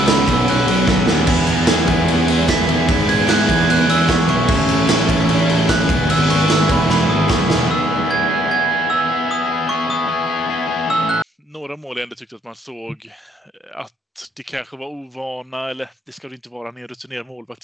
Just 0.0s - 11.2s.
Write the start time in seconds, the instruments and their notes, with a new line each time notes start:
Already playing: picked electric bass C#2
0.06 overdriven electric guitar B2 F#3 B3 C#4 F#4, glockenspiel B5, snare, clap, ride
0.26 picked electric bass B1, overdriven electric guitar B2 F#3 B3 C#4 F#4, glockenspiel E6, kick, clap, ride
0.47 overdriven electric guitar B2 F#3 B3 C#4 F#4, glockenspiel F#6, ride
0.67 picked electric bass B1, overdriven electric guitar F#3 C#4 F#4, ride
0.71 overdriven electric guitar B3
0.87 overdriven electric guitar B2 F#3 B3 C#4 F#4, kick, snare, clap
1.06 picked electric bass D#2, overdriven electric guitar B3 C#4 F#4, snare
1.11 overdriven electric guitar F#3
1.26 picked electric bass E2, overdriven electric guitar E3 G#3 B3 E4 G#4, kick, crash
1.47 overdriven electric guitar G#3 B3 E4 G#4, ride
1.67 overdriven electric guitar E3 G#3 B3 E4 G#4, snare, clap, ride
1.87 picked electric bass E2, overdriven electric guitar E3 G#3 B3 E4 G#4, kick, ride
2.08 overdriven electric guitar E3 G#3 B3 E4 G#4, ride
2.26 overdriven electric guitar G#3 B3 E4 G#4, ride
2.32 overdriven electric guitar E4
2.47 overdriven electric guitar E3 G#3 B3 E4, glockenspiel B6, kick, snare, clap, ride
2.52 overdriven electric guitar G#4
2.67 picked electric bass E2, overdriven electric guitar B3 E4 G#4, ride
2.71 overdriven electric guitar G#3
2.87 picked electric bass G#2, overdriven electric guitar E3 G#3 B3 E4 G#4, glockenspiel B6, kick, ride
3.07 overdriven electric guitar G#3 B3 E4 G#4, glockenspiel G#6, ride
3.27 overdriven electric guitar E3 G#3 B3 E4 G#4, glockenspiel F#6, snare, clap, ride
3.47 picked electric bass E2, overdriven electric guitar E3 G#3 B3 E4 G#4, kick, ride
3.51 glockenspiel G#6
3.67 overdriven electric guitar E3 G#3 B3 E4 G#4, glockenspiel F#6, ride
3.88 picked electric bass E2, overdriven electric guitar G#3 B3 E4 G#4, glockenspiel E6, ride
4.07 overdriven electric guitar E3 G#3 B3 E4, glockenspiel C#6, kick, snare, clap, ride
4.11 overdriven electric guitar G#4
4.27 picked electric bass B1, overdriven electric guitar G#3 B3 E4 G#4, glockenspiel C#6, ride
4.47 picked electric bass A1, overdriven electric guitar A2 E3 A3 C#4 E4 A4, kick, crash
4.67 overdriven electric guitar A3 C#4 E4 A4, ride
4.88 overdriven electric guitar E3 A3 C#4 E4 A4, snare, clap, ride
5.08 picked electric bass A1, overdriven electric guitar A2 E3 A3 C#4 E4 A4, kick, ride
5.27 overdriven electric guitar E3 A3 C#4 E4 A4, ride
5.47 overdriven electric guitar A3 C#4 E4 A4, ride
5.51 overdriven electric guitar E4
5.68 overdriven electric guitar A2 E3 A3 C#4 E4 A4, glockenspiel F#6, kick, snare, clap, ride
5.88 picked electric bass E1, overdriven electric guitar E3 G#3 B3 E4 G#4, kick, ride
6.07 picked electric bass G#1, overdriven electric guitar E3 G#3 B3 E4 G#4, glockenspiel E6, ride
6.28 overdriven electric guitar G#3 B3 E4 G#4, glockenspiel C#6, ride
6.48 overdriven electric guitar E3 G#3 B3 E4 G#4, snare, clap, ride
6.52 glockenspiel E6
6.68 picked electric bass E1, overdriven electric guitar E3 G#3 B3 E4 G#4, glockenspiel B5, kick, ride
6.88 overdriven electric guitar E3 G#3 B3 E4 G#4, glockenspiel B5, snare
7.08 picked electric bass G#1, overdriven electric guitar G#3 B3 E4 G#4, glockenspiel D#6
7.28 picked electric bass F#1, overdriven electric guitar E3 G#3 B3 E4 G#4, glockenspiel C#6, kick, snare, clap
7.48 picked electric bass E1, overdriven electric guitar G#3 B3 E4 G#4, snare
7.68 overdriven electric guitar B3 E4 G#4, glockenspiel E6
7.87 overdriven electric guitar E4 G#4
8.07 overdriven electric guitar B3 E4 G#4, glockenspiel G#6
8.28 overdriven electric guitar B3 E4 G#4
8.48 overdriven electric guitar B3 E4 G#4, glockenspiel G#6
8.68 overdriven electric guitar E4 G#4
8.88 overdriven electric guitar B3 E4 G#4, glockenspiel E6
9.08 overdriven electric guitar B3 E4 G#4
9.28 overdriven electric guitar B3 E4 G#4, glockenspiel D#6
9.47 overdriven electric guitar E4 G#4
9.67 overdriven electric guitar B3 E4 G#4, glockenspiel C#6
9.87 overdriven electric guitar B3 E4 G#4, glockenspiel D#6
10.06 overdriven electric guitar B3 E4 G#4
10.26 overdriven electric guitar E4 G#4
10.46 overdriven electric guitar B3 E4 G#4
10.67 overdriven electric guitar B3 E4 G#4
10.87 overdriven electric guitar E3 A3 C#4 A4, glockenspiel E6
11.07 overdriven electric guitar A3 C#4 A4, glockenspiel F#6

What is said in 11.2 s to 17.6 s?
några mål jag ändå tyckte att man såg eh, att det kanske var ovana, eller det ska det inte vara, han är en rutinerad målvakt